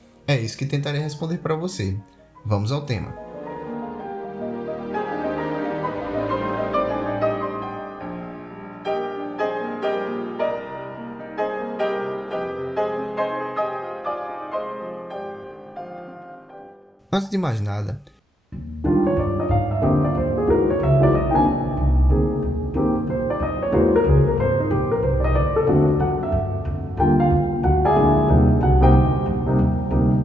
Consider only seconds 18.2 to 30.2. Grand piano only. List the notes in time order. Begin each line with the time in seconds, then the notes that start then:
18.84 D#3 G3 D4 F4
19.07 C#5
19.19 D5
19.40 D#5
19.51 F5
19.71 E5
19.82 D3 A#3 C4 G4 D#5
20.04 D5
20.17 C5
20.38 G#4
20.46 E3 G#3 D#4 F#4
20.50 A#4
20.70 C#5
20.83 E5
21.00 E3 G#3 D#4 F#4 D5
21.15 D#5
21.31 D#3 A#3 C4 D4 G5
21.35 G#5
22.10 A#3 C4 D#4 G#4
22.75 D#3 A#3 C4 G4
23.10 C5
23.30 D5
23.43 D#5
23.63 C#5
23.72 E3 G#3 A#3 F#4 C5
23.96 A#4
24.08 G#4
24.28 A#4
24.40 C5
24.60 D#4
24.71 G4
24.91 A#4
24.99 B4
25.03 C5
25.20 D5
25.24 D#5
25.35 D5
25.56 A4
25.67 D3 A3 C4 F#4
26.01 F#5
26.23 E5
26.98 D3 G3 A#3 F4 G5
27.20 F5
27.64 F#4 F#5
27.85 G#4 D5 E5 G#5
27.96 D3 G#3 A#3 E4
28.28 C3 G3 A#3 D#4
28.63 F#4 F#5
28.81 C3 G3 A#3 D#4 G4 C5 D#5 G5
29.46 C3 G3 A#3 D#4
29.91 C3 G3 A#3 D#4